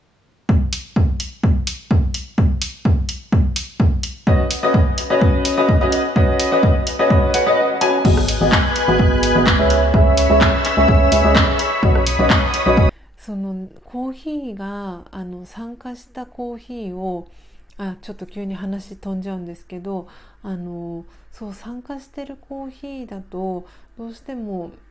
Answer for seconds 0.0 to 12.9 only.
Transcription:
0.49 kick loud
0.73 open hi-hat loud
0.96 kick loud
1.20 open hi-hat loud
1.43 kick loud
1.67 open hi-hat loud
1.91 kick loud
2.14 open hi-hat medium
2.38 kick loud
2.62 open hi-hat loud
2.85 kick loud
3.09 open hi-hat loud
3.32 kick loud
3.56 open hi-hat loud
3.80 kick loud
4.03 open hi-hat loud
4.27 4.40 C#4 medium
4.27 4.40 F#4 medium
4.27 4.40 B4 medium
4.27 4.40 D#5 medium
4.27 kick loud
4.51 open hi-hat loud
4.63 4.74 C#4 medium
4.63 4.74 F#4 medium
4.63 4.74 B4 medium
4.63 4.74 D#5 loud
4.74 kick loud
4.98 open hi-hat loud
5.10 5.55 C#4 medium
5.10 5.55 F#4 medium
5.10 5.55 B4 medium
5.10 5.55 D#5 loud
5.21 kick loud
5.45 open hi-hat loud
5.57 5.69 C#4 medium
5.57 5.69 F#4 medium
5.57 5.69 B4 medium
5.57 5.69 D#5 loud
5.69 kick loud
5.81 6.00 C#4 loud
5.81 6.00 F#4 medium
5.81 6.00 B4 medium
5.81 6.00 D#5 loud
5.92 open hi-hat loud
6.16 6.49 C#4 medium
6.16 6.49 F#4 medium
6.16 6.49 B4 medium
6.16 6.49 D#5 loud
6.16 kick loud
6.40 open hi-hat loud
6.52 6.71 C#4 medium
6.52 6.71 F#4 medium
6.52 6.71 B4 medium
6.52 6.71 D#5 loud
6.63 kick loud
6.87 open hi-hat loud
6.99 7.09 C#4 medium
6.99 7.09 F#4 medium
6.99 7.09 B4 medium
6.99 7.09 D#5 loud
7.10 7.30 C#4 medium
7.10 7.30 F#4 medium
7.10 7.30 B4 medium
7.10 7.30 D#5 medium
7.10 kick loud
7.34 7.45 C#4 medium
7.34 7.45 F#4 medium
7.34 7.45 B4 medium
7.34 7.45 F#5 medium
7.34 open hi-hat loud
7.46 7.58 C#4 medium
7.46 7.58 F#4 medium
7.46 7.58 B4 medium
7.46 7.58 D#5 loud
7.81 7.94 C#4 medium
7.81 7.94 F#4 medium
7.81 7.94 B4 medium
7.81 7.94 G#5 medium
7.81 open hi-hat loud
8.05 8.38 G#1 medium
8.05 8.18 B3 medium
8.05 8.18 F#4 medium
8.05 8.18 G#4 medium
8.05 9.69 B4 medium
8.05 8.18 D#5 medium
8.05 9.69 G#5 medium
8.05 9.69 F#6 medium
8.05 kick loud
8.05 crash medium
8.17 cross-stick medium
8.28 open hi-hat loud
8.41 8.50 G#1 medium
8.41 8.52 B3 medium
8.41 8.52 F#4 medium
8.41 8.52 G#4 medium
8.41 8.52 D#5 loud
8.52 kick loud
8.52 clap loud
8.76 open hi-hat medium
8.88 9.33 G#1 loud
8.88 9.33 B3 loud
8.88 9.33 F#4 medium
8.88 9.33 G#4 medium
8.88 9.33 D#5 loud
8.99 kick loud
9.23 open hi-hat loud
9.35 9.57 G#1 medium
9.35 9.47 B3 medium
9.35 9.47 F#4 medium
9.35 9.47 G#4 medium
9.35 9.47 D#5 loud
9.47 kick loud
9.47 clap loud
9.59 9.92 C#2 loud
9.59 9.78 C#4 medium
9.59 9.78 G#4 medium
9.59 9.78 B4 medium
9.59 9.78 E5 loud
9.70 12.89 C#5 medium
9.70 12.89 B5 medium
9.70 11.81 E6 medium
9.70 open hi-hat medium
9.94 10.27 C#2 medium
9.94 10.27 C#4 medium
9.94 10.27 G#4 medium
9.94 10.27 B4 medium
9.94 10.27 E5 loud
9.94 kick loud
10.17 open hi-hat loud
10.30 10.46 C#2 loud
10.30 10.49 C#4 medium
10.30 10.49 G#4 medium
10.30 10.49 B4 medium
10.30 10.49 E5 loud
10.41 kick loud
10.41 clap loud
10.65 clap soft
10.65 open hi-hat medium
10.77 10.86 C#2 medium
10.77 10.87 C#4 medium
10.77 10.87 G#4 medium
10.77 10.87 B4 medium
10.77 10.87 E5 loud
10.88 11.10 C#2 medium
10.88 11.08 C#4 medium
10.88 11.08 G#4 medium
10.88 11.08 B4 medium
10.88 11.08 E5 medium
10.88 kick loud
11.12 11.22 C#2 medium
11.12 11.21 C#4 medium
11.12 11.21 G#4 medium
11.12 11.21 B4 medium
11.12 11.21 E5 medium
11.12 open hi-hat loud
11.24 11.41 C#2 loud
11.24 11.43 C#4 loud
11.24 11.43 G#4 medium
11.24 11.43 B4 medium
11.24 11.43 D#5 loud
11.36 kick loud
11.36 cross-stick medium
11.36 clap loud
11.59 open hi-hat medium
11.83 12.16 B1 medium
11.83 11.95 C#4 medium
11.83 11.95 F#4 medium
11.83 11.95 B4 medium
11.83 11.95 D#5 medium
11.83 12.89 D#6 medium
11.83 kick loud
11.95 cross-stick medium
12.07 open hi-hat loud
12.19 12.28 B1 medium
12.19 12.30 C#4 medium
12.19 12.30 F#4 medium
12.19 12.30 B4 medium
12.19 12.30 D#5 loud
12.30 kick loud
12.30 clap loud
12.54 open hi-hat medium
12.66 12.89 B1 medium
12.66 12.89 C#4 medium
12.66 12.89 F#4 medium
12.66 12.89 B4 medium
12.66 12.89 D#5 loud
12.77 kick loud

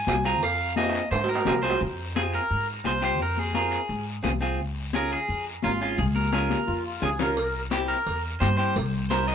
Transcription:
0.00 0.25 G#5 medium
0.07 0.42 C2 loud
0.07 0.14 C4 medium
0.07 0.14 F4 medium
0.07 0.14 G#4 medium
0.07 cowbell medium
0.07 high conga medium
0.07 low timbale medium
0.07 short guiro medium
0.24 0.43 C4 medium
0.24 0.43 F4 medium
0.24 0.44 G#4 medium
0.24 0.43 A#5 medium
0.24 short guiro medium
0.42 0.98 F2 loud
0.42 0.77 F5 medium
0.42 cowbell loud
0.42 long guiro medium
0.76 1.01 C4 medium
0.76 1.01 F4 medium
0.76 1.02 G#4 medium
0.76 1.11 D#5 medium
0.76 cowbell medium
0.76 high conga medium
0.76 high timbale medium
0.76 short guiro medium
0.89 high timbale medium
0.94 short guiro medium
1.11 1.39 G#2 medium
1.11 1.29 C5 medium
1.11 cowbell medium
1.11 high timbale medium
1.11 long guiro medium
1.24 low timbale medium
1.29 1.63 A#4 medium
1.35 low timbale loud
1.45 1.74 C2 medium
1.45 1.53 C4 medium
1.45 1.53 F4 medium
1.45 1.53 G#4 medium
1.45 cowbell medium
1.45 high conga medium
1.45 low conga medium
1.45 low timbale loud
1.45 short guiro medium
1.63 1.81 C4 medium
1.63 1.81 F4 medium
1.63 1.81 G#4 medium
1.63 1.80 C5 loud
1.63 short guiro medium
1.70 low timbale medium
1.81 2.37 F2 loud
1.81 high conga soft
1.81 long guiro medium
2.15 2.40 C4 medium
2.15 2.40 F4 medium
2.15 2.21 G#4 medium
2.15 2.41 G#4 medium
2.15 high conga loud
2.15 short guiro medium
2.33 2.66 A#4 medium
2.33 short guiro medium
2.50 2.79 G#2 medium
2.50 high conga soft
2.50 long guiro medium
2.84 3.20 C2 medium
2.84 2.91 C4 medium
2.84 2.91 F4 medium
2.84 2.92 G#4 medium
2.84 3.02 C5 loud
2.84 high conga medium
2.84 short guiro medium
3.01 3.20 C4 medium
3.01 3.21 F4 medium
3.01 3.21 G4 medium
3.01 3.22 C5 medium
3.01 short guiro medium
3.19 3.75 F2 loud
3.19 3.39 A#4 medium
3.19 high conga soft
3.19 long guiro medium
3.37 3.55 G#4 medium
3.37 high conga medium
3.54 3.79 C4 medium
3.54 3.79 F4 medium
3.54 4.04 G#4 medium
3.54 3.79 A#4 medium
3.54 high conga medium
3.54 short guiro medium
3.71 short guiro medium
3.89 4.17 G#2 medium
3.89 high conga soft
3.89 long guiro medium
4.23 4.59 C2 medium
4.23 4.30 C4 medium
4.23 4.30 F4 medium
4.23 4.30 G#4 medium
4.23 high conga medium
4.23 low conga medium
4.23 short guiro medium
4.41 4.59 C4 medium
4.41 4.59 F4 medium
4.41 4.59 G#4 medium
4.41 short guiro medium
4.58 5.14 C#2 loud
4.58 high conga soft
4.58 long guiro medium
4.93 5.18 C#4 medium
4.93 5.18 F4 medium
4.93 5.19 G#4 medium
4.93 5.11 A#4 loud
4.93 high conga loud
4.93 short guiro medium
5.11 5.44 G#4 loud
5.11 short guiro medium
5.28 5.56 F2 medium
5.28 high conga soft
5.28 long guiro medium
5.62 6.00 G#1 medium
5.62 5.70 C#4 medium
5.62 5.80 F4 medium
5.62 5.70 F4 medium
5.62 5.70 A#4 medium
5.62 high conga medium
5.62 short guiro medium
5.81 5.99 C#4 medium
5.81 5.99 F4 medium
5.81 6.00 F4 medium
5.81 6.00 G#4 medium
5.81 short guiro medium
5.98 6.54 C#2 loud
5.98 6.03 G#4 medium
5.98 high conga soft
5.98 long guiro medium
6.15 6.31 A#4 medium
6.15 high conga medium
6.32 6.57 C#4 medium
6.32 6.58 F4 medium
6.32 6.58 G#4 medium
6.32 6.81 A#4 medium
6.32 high conga medium
6.32 short guiro medium
6.50 high conga medium
6.50 short guiro medium
6.67 6.96 F2 medium
6.67 6.84 F4 medium
6.67 long guiro medium
6.85 7.03 F4 medium
7.02 7.37 C#2 medium
7.02 7.08 C#4 medium
7.02 7.08 F4 medium
7.02 7.18 G#4 medium
7.02 7.09 G#4 medium
7.02 low conga medium
7.02 short guiro medium
7.19 7.37 C#4 medium
7.19 7.37 F4 medium
7.19 7.37 A#4 loud
7.19 7.37 A#4 medium
7.19 low conga medium
7.19 short guiro medium
7.37 7.92 C2 loud
7.37 7.62 A#4 medium
7.37 cowbell loud
7.37 high conga soft
7.37 long guiro medium
7.71 7.96 C4 medium
7.71 7.96 E4 medium
7.71 7.77 G4 medium
7.71 7.96 G4 medium
7.71 cowbell medium
7.71 high conga loud
7.71 short guiro medium
7.88 8.21 A#4 medium
7.88 short guiro medium
8.06 8.34 E2 medium
8.06 cowbell medium
8.06 high conga soft
8.06 long guiro medium
8.40 8.77 G2 medium
8.40 8.47 C4 medium
8.40 8.47 E4 medium
8.40 8.47 G4 medium
8.40 8.56 C5 loud
8.40 cowbell medium
8.40 high conga medium
8.40 short guiro medium
8.57 8.76 C4 medium
8.57 8.77 E4 medium
8.57 8.77 G4 medium
8.57 8.74 C5 medium
8.57 short guiro medium
8.76 9.31 C2 loud
8.76 cowbell loud
8.76 high conga soft
8.76 long guiro medium
9.10 9.34 C4 medium
9.10 9.34 E4 medium
9.10 9.34 A#4 medium
9.10 9.28 C5 medium
9.10 cowbell medium
9.10 high conga medium
9.10 short guiro medium
9.28 9.34 D#5 loud
9.28 short guiro medium

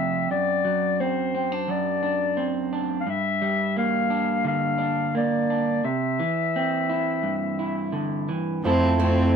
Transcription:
0.00 0.30 F2 soft
0.00 0.26 C3 medium
0.00 0.26 F3 medium
0.00 0.26 A3 soft
0.00 0.99 C4 soft
0.00 0.30 E5 medium
0.31 1.67 F#2 medium
0.31 1.02 D5 medium
0.65 3.04 F#3 medium
1.00 1.33 C4 soft
1.00 1.72 C5 medium
1.35 1.52 C4 soft
1.52 2.01 D4 soft
1.68 3.04 F#2 medium
1.68 2.74 D5 medium
2.03 2.72 D4 soft
2.37 3.03 C4 medium
2.73 3.04 D4 soft
3.01 3.11 F5 medium
3.07 5.81 G2 medium
3.07 3.78 E5 medium
3.42 5.81 G3 medium
3.77 5.14 A#3 soft
3.77 4.43 F5 medium
4.10 4.77 D4 soft
4.44 5.80 D3 medium
4.44 5.13 F5 medium
4.78 5.49 D4 soft
5.15 5.81 A#3 medium
5.15 5.87 D5 medium
5.50 5.81 D4 soft
5.84 6.20 C3 medium
5.84 7.95 E5 medium
6.20 8.28 E3 medium
6.56 8.61 C4 soft
6.89 7.58 E4 soft
7.23 8.60 G2 medium
7.59 8.61 E4 soft
7.92 8.29 D3 medium
8.29 8.64 E3 soft
8.64 9.36 F2 medium
8.64 9.36 F3 medium
8.64 8.99 A3 medium
8.64 8.98 C4 medium
8.64 9.36 E4 medium
8.64 9.34 E4 soft
8.64 9.36 A4 medium
8.64 9.36 C5 medium
8.64 9.36 E5 medium
8.64 9.36 A5 medium
8.99 9.36 A3 medium
8.99 9.36 C4 soft
8.99 9.36 C4 medium

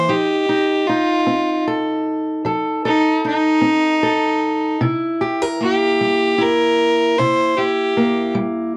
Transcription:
0.00 0.11 C5 medium
0.09 0.80 F3 medium
0.09 0.48 D#4 medium
0.09 0.88 G4 medium
0.49 0.88 D#4 medium
0.87 3.24 D#4 medium
0.87 1.64 F4 medium
1.27 1.98 C4 medium
1.68 2.45 A4 medium
2.45 3.16 F3 medium
2.45 2.84 A4 medium
2.85 3.24 D#4 medium
2.85 4.02 A4 medium
3.25 4.77 D#4 medium
3.25 4.79 D#4 medium
3.61 4.33 C4 medium
4.03 4.77 A4 medium
4.81 5.52 C3 medium
4.81 6.38 E4 medium
5.21 5.42 G4 medium
5.42 8.76 A#4 medium
5.61 7.96 A#3 medium
5.61 6.43 G4 medium
6.01 6.71 G3 medium
6.38 7.19 E4 medium
6.38 7.20 A#4 medium
7.18 7.90 C3 medium
7.18 7.57 E4 medium
7.18 7.58 C5 medium
7.57 8.75 E4 medium
7.57 8.34 G4 medium
7.97 8.76 A#3 medium
8.35 8.76 G3 medium

